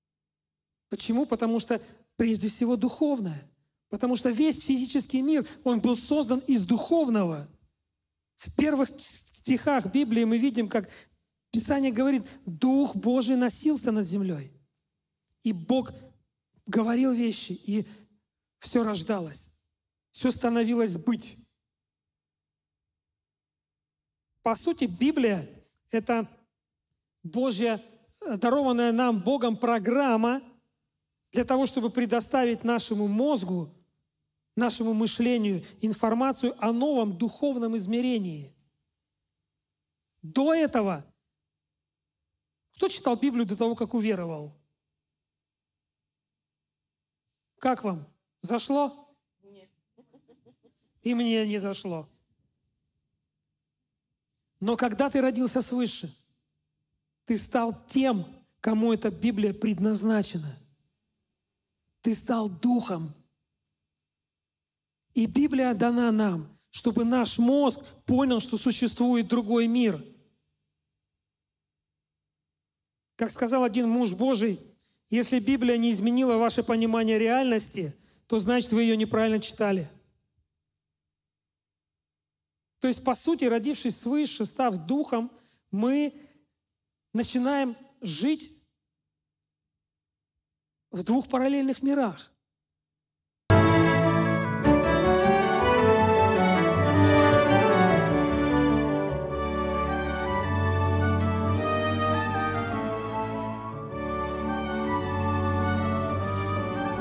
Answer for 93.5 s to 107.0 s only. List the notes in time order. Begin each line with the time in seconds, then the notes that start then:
Already playing: A1 A2 E3 A3 C#4 E4 C#5 E5
93.86 C#5
94.05 D5
94.25 C#5
94.44 D3 B4
94.51 A3
94.56 D4 F#4
94.63 D2 D3 F#3 D4 D5
94.83 D2 E3 E4 E5
95.03 D2 F#3 F#4 C#5 F#5
95.21 D2 G3 G4 G5
95.41 F#3 A3 F#4 D5 F#5
95.60 D2 F#2 B3 B4 B5
95.66 A3
95.70 D4
95.75 A4 A5
95.79 F#2 A3 A4 E5 A5
95.99 F#2
96.16 F#2 G3
96.36 F#2 F#3 F#4 F#5
96.53 E3 A3 E4 D5 E5
96.74 F#2 G2
96.79 A#3 D4 D5
96.84 D3 D4 D#4 D5
96.88 G4
96.92 G2 D3 G3 D4 D5 D#5
97.12 G2 A2
97.17 A3
97.21 D4
97.26 F#4
97.30 A1 F#3 D5
97.49 A1 A2 G3 G4 G5
97.55 A3 A4 A5
97.60 A3 G4 A4 A5
97.68 F#3 G3 F#4 C#5 F#5
97.87 A1 D3 E3 E4 E5
97.95 A3
98.00 D4
98.04 F#4 D5
98.08 D2 D3 F#3 D4 D5
98.30 D2
98.49 D2 B3
98.70 D2 A3
98.89 G3
99.10 D2 D3 F#3
99.16 A3
99.21 D4
99.25 F#4
99.29 D2 D3 F#3 D4 F#4 A4 D5 D6
99.88 G5
100.06 F#3 D4 F#4 A4 D5 F#5 D6
100.25 F#2 G3 B5
100.31 A3
100.36 D4
100.40 A3 D4 A4 A5
100.45 F#1 F#2 A3 F#4 A4 D5 A5 D6
101.01 F#5
101.19 E4 E5
101.40 G2
101.44 A#3
101.48 D#4 D5
101.53 G4 D#5
101.57 G1 G2 A#3 D#4 D#5 D#6
102.14 A5
102.33 A#3 D#4 G4 D#5 G5 D#6
102.53 A2 F5
102.58 A3
102.63 C#4
102.67 E4 C#6
102.72 A1 A2 A3 C#4 E4 A4 E5
103.10 A5
103.30 B5
103.51 C#6
103.70 D3 D6
103.77 A3
103.81 D4
103.86 F#4 D5 D6
103.90 D2 F#3 A3 D4 F#4 A4 D5
104.48 G5
104.66 F#3 A3 D4 F#4 A4 F#5 D6
104.85 F#2 B5
104.91 A3
104.96 D4
105.00 A4
105.04 F#1 F#2 F#3 A3 D4 F#4 A4 A5 D6
105.62 F#5
105.80 E5
106.01 G2
106.06 A#3 D5
106.10 D#4
106.15 G4 D5
106.19 G1 G2 G3 A#3 D#4 A#4 D#6
106.39 A2 D#4
106.43 A3
106.48 D4
106.53 F#4
106.57 A1 A2 F#3 D4 F#4 A4 D6
106.76 A2 G5
106.83 A3 A5
106.87 C#4
106.92 A1 G4 F#5
106.96 A2 G3 A3 C#4 A4 C#6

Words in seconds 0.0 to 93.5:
Почему? Потому что прежде всего духовное. Потому что весь физический мир, он был создан из духовного. В первых стихах Библии мы видим, как Писание говорит, Дух Божий носился над землей. И Бог говорил вещи, и все рождалось. Все становилось быть. По сути, Библия— это Божья, дарованная нам Богом программа— для того, чтобы предоставить нашему мозгу, нашему мышлению информацию о новом духовном измерении. До этого кто читал Библию до того, как уверовал? Как вам? Зашло? Нет. И мне не зашло. Но когда ты родился свыше, ты стал тем, кому эта Библия предназначена. Ты стал духом. И Библия дана нам, чтобы наш мозг понял, что существует другой мир. Как сказал один муж Божий, если Библия не изменила ваше понимание реальности, то значит вы ее неправильно читали. То есть, по сути, родившись свыше, став духом, мы начинаем жить в двух параллельных мирах.